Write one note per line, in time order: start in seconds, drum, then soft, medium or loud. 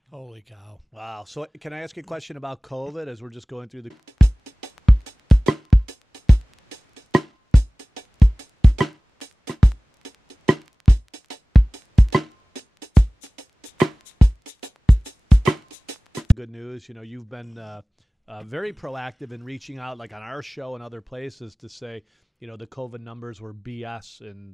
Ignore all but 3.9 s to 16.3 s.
4.07 closed hi-hat soft
4.21 kick medium
4.21 closed hi-hat medium
4.46 closed hi-hat soft
4.63 closed hi-hat medium
4.88 kick medium
5.06 closed hi-hat medium
5.31 kick medium
5.31 closed hi-hat soft
5.46 cross-stick loud
5.46 closed hi-hat medium
5.73 kick medium
5.88 closed hi-hat medium
6.15 closed hi-hat soft
6.29 kick medium
6.29 closed hi-hat medium
6.71 closed hi-hat medium
6.96 closed hi-hat soft
7.14 cross-stick loud
7.14 closed hi-hat medium
7.54 kick medium
7.54 closed hi-hat medium
7.79 closed hi-hat soft
7.96 closed hi-hat medium
8.22 kick medium
8.22 closed hi-hat soft
8.39 closed hi-hat medium
8.64 kick medium
8.64 closed hi-hat soft
8.78 cross-stick medium
8.78 closed hi-hat medium
9.21 closed hi-hat medium
9.47 cross-stick soft
9.47 closed hi-hat medium
9.63 kick loud
9.63 closed hi-hat medium
10.05 closed hi-hat medium
10.30 closed hi-hat soft
10.48 cross-stick loud
10.48 closed hi-hat medium
10.88 kick medium
10.88 closed hi-hat medium
11.14 closed hi-hat soft
11.30 closed hi-hat medium
11.56 kick medium
11.74 closed hi-hat medium
11.98 kick medium
11.98 closed hi-hat soft
12.12 cross-stick medium
12.12 closed hi-hat medium
12.56 closed hi-hat medium
12.82 closed hi-hat soft
12.96 kick medium
12.96 closed hi-hat medium
12.96 shaker medium
13.22 closed hi-hat soft
13.22 shaker soft
13.38 closed hi-hat medium
13.64 closed hi-hat soft
13.64 shaker soft
13.80 finger snap medium
13.80 cross-stick loud
13.80 closed hi-hat medium
13.80 shaker medium
14.06 shaker soft
14.21 kick medium
14.21 closed hi-hat medium
14.46 closed hi-hat soft
14.46 shaker soft
14.63 closed hi-hat medium
14.63 shaker medium
14.89 kick medium
14.89 shaker soft
15.06 closed hi-hat medium
15.06 shaker soft
15.31 kick medium
15.31 closed hi-hat soft
15.31 shaker soft
15.45 finger snap medium
15.45 cross-stick loud
15.45 closed hi-hat medium
15.45 shaker medium
15.71 closed hi-hat soft
15.71 shaker soft
15.89 closed hi-hat medium
15.89 shaker soft
16.15 cross-stick soft
16.15 closed hi-hat medium
16.15 shaker soft